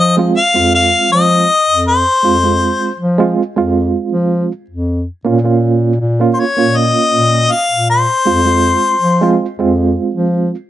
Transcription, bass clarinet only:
Already playing: F3
0.55 F2
1.11 F3
1.69 F2
2.23 F2
2.99 F3
3.57 F2
4.12 F3
4.70 F2
5.25 A#2
6.00 A#2
6.58 A#2
7.13 A#2
7.71 A#2
8.26 F2
9.01 F3
9.59 F2
10.14 F3

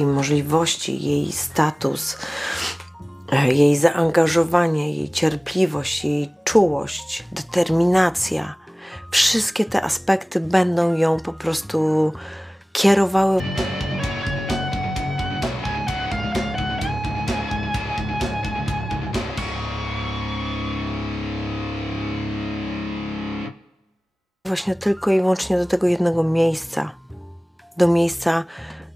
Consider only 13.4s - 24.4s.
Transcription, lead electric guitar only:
Already playing: D5
14.00 C#5
14.23 C#5
14.49 F#5
15.64 G#5
15.88 F#5
16.12 F5
16.32 F5
16.55 F#5
16.79 G#5
19.39 C#6

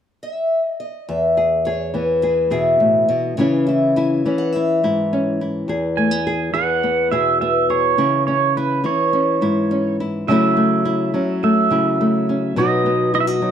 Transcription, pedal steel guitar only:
5.97 G#5
6.54 F#5
7.12 E5
7.41 E5
7.70 C#5
8.27 C#5
8.57 B4
8.86 C#5
10.28 E5
11.44 E5
12.58 D#5
13.15 D#5
13.20 E5
13.29 D#5

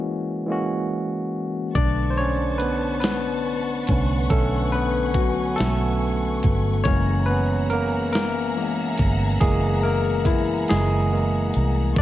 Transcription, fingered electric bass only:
1.76 B1
3.90 C2
4.31 B1
5.60 B1
6.45 G1
6.87 F#1
9.01 G1
9.42 F#1
10.71 F#1
11.56 C2
11.98 B1

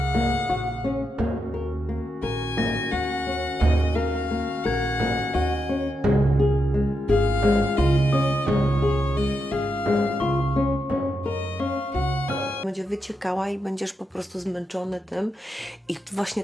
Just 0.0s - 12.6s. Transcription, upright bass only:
Already playing: C#2
0.50 A#1
1.19 D#2
2.22 A#1
2.92 D#2
3.61 D#2
4.65 A#1
5.35 D#2
6.04 C#2
7.09 G#1
7.78 C#2
8.48 C#2
9.52 G#1
10.20 C#2
10.90 F#2
11.94 C#2

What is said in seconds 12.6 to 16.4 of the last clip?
będzie wyciekała i będziesz po prostu zmęczony tym. I właśnie